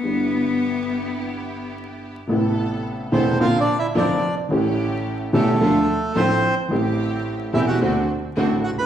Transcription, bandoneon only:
X:1
M:4/4
L:1/16
Q:1/4=108
K:Gmix
V:1 name="Bandoneon"
z16 | [K:Am] z6 [Cc]2 (3[Ff]2 [Dd]2 [Ee]2 [Dd]3 z | z6 [A,A]6 [Cc]3 z | z6 [Ee] [^F^f]2 z4 z [Ff] [Bb] |]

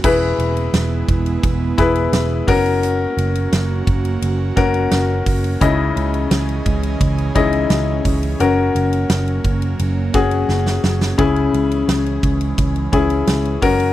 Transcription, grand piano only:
X:1
M:4/4
L:1/8
Q:1/4=86
K:F#mix
V:1 name="Grand piano"
[EGB]4 z [EGB]2 [CFA]- | [CFA]3 z2 [CFA]3 | [CDEGd]4 z [CDEGd]3 | [CFA]4 z [CFG]3 |
[CEG]4 z [CEG]2 [CFA] |]
V:2 name="Grand piano" clef=bass
E,3 z4 z | z8 | C,3 z4 z | z8 |
C,3 z4 z |]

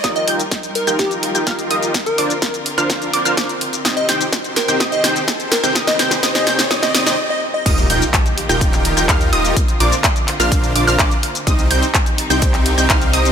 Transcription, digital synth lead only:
X:1
M:4/4
L:1/16
Q:1/4=126
K:Eb
V:1 name="Digital synth lead"
z e z4 B2 G z6 z | z B4 z8 z3 | z e z4 B2 z e z4 B2 | z e z3 e z3 e z e z e z e |
z16 | z16 | z16 |]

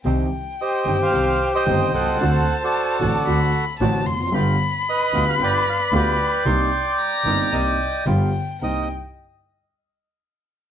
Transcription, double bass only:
X:1
M:4/4
L:1/8
Q:1/4=112
K:Cm
V:1 name="Double bass" clef=bass
C,, z2 G,,, C,, z G,,, C,, | D,, z2 =A,,, D,, z A,,, F,,, | G,,, z2 D,, G,,, z D,, z | C,, z2 G,,, C,, z G,,, z |
C,, z6 z |]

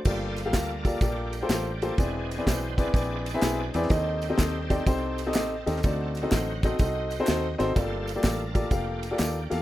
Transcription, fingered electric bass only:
X:1
M:4/4
L:1/8
Q:"Swing" 1/4=125
K:Gm
V:1 name="Fingered electric bass" clef=bass
G,,,2 D,,2 B,,,2 A,,,2 | =E,,,2 =B,,,2 _B,,,2 =B,,, =E,, | E,,2 E,,2 C,,2 A,,, E,, | D,,2 A,,,2 C,,2 E,, _A,,, |
G,,,2 A,,,2 F,,,2 E,, =E,, |]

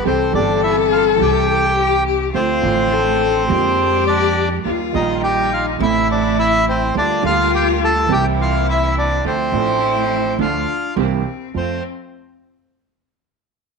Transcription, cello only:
X:1
M:4/4
L:1/8
Q:1/4=104
K:F
V:1 name="Cello"
A6 G G | F2 A2 G4 | F2 _E2 =E4 | F4 E4 |
E4 D2 C2 | C z6 z |]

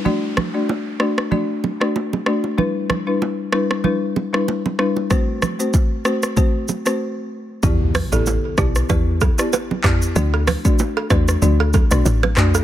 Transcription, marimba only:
X:1
M:4/4
L:1/16
Q:"Swing 16ths" 1/4=95
K:Em
V:1 name="Marimba"
[A,DFd]3 [A,DFd]3 [A,DFd]2 [A,DFd] z2 [A,DFd]3 [A,DFd]2 | [G,DEB]3 [G,DEB]3 [G,DEB]2 [G,DEB] z2 [G,DEB]3 [G,DEB]2 | [A,CFc]3 [A,CFc]3 [A,CFc]2 [A,CFc] z2 [A,CFc] z4 | [B,EGd]3 [B,EGd]3 [B,EGd]2 [B,EGd] z2 [B,EGd]3 [B,EGd]2 |
[A,DFd]3 [A,DFd]3 [A,DFd]2 [A,DFd] z2 [A,DFd]3 [A,DFd]2 |]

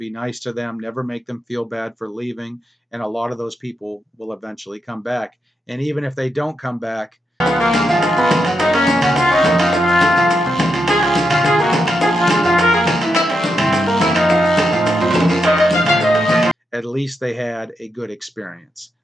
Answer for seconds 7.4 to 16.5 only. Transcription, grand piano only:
X:1
M:4/4
L:1/8
Q:1/4=211
K:Fphr
V:1 name="Grand piano"
[F,Ff]2 [A,Aa] [F,Ff]2 [_C_c_c']2 [G,Gg]- | [G,Gg] [B,Bb]2 [Ggg']2 [Ddd']2 [Fff'] | [F,Ff]2 [=A,=A=a] [F,Ff]2 [Ccc']2 [F,Ff]- | [F,Ff] [A,Aa]2 [Fff']2 [B,Bb]2 [Fff'] |
[F,Ff]2 [A,Aa] [F,Ff]2 [B,Bb]2 [=E,=E=e]- | [=E,=E=e] [=G,=G=g]2 [Ee=e']2 [B,Bb]2 [Fff'] | [F,Ff]2 [=A,=A=a] [F,Ff]2 [Ccc']2 [F,Ff] | z [=A,=Ac]2 [F,Ff] [A,Ac] [A,Ac]2 [F,Ff] |]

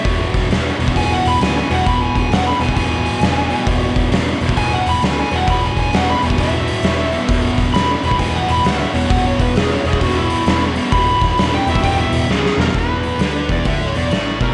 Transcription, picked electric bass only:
X:1
M:4/4
L:1/8
Q:"Swing" 1/4=132
K:Emix
V:1 name="Picked electric bass" clef=bass
E,,, E,,, E,,, E,,, E,,, E,,, D,, E,,, | E,,, E,,, E,,, E,,, E,,,2 E,,,2 | E,,, E,,, E,,, E,,, E,,, E,,, D,, E,,, | E,,, E,,, E,,, E,,, E,,,2 E,,,2 |
E,,, E,,, E,,, E,,, E,,, E,,, D,, E,,, | E,,, E,,, E,,, E,,, E,,,2 E,,,2 | E,,, E,,, E,,, E,,, E,,, E,,, D,, E,,, | E,,,2 D,, E,,, D,, E,,, A,,, B,,, |]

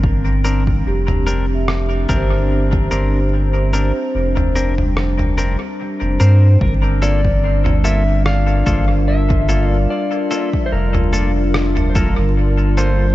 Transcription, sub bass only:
X:1
M:4/4
L:1/16
Q:"Swing 16ths" 1/4=73
K:Gdor
V:1 name="Sub bass" clef=bass
G,,,4 F,,,6 G,,,4 G,,,2- | G,,,3 z F,,,6- F,,, z2 F,,, G,,2 | G,,,8- G,,,2 G,,,6 | z4 F,,,6- F,,, G,,,4- G,,, |]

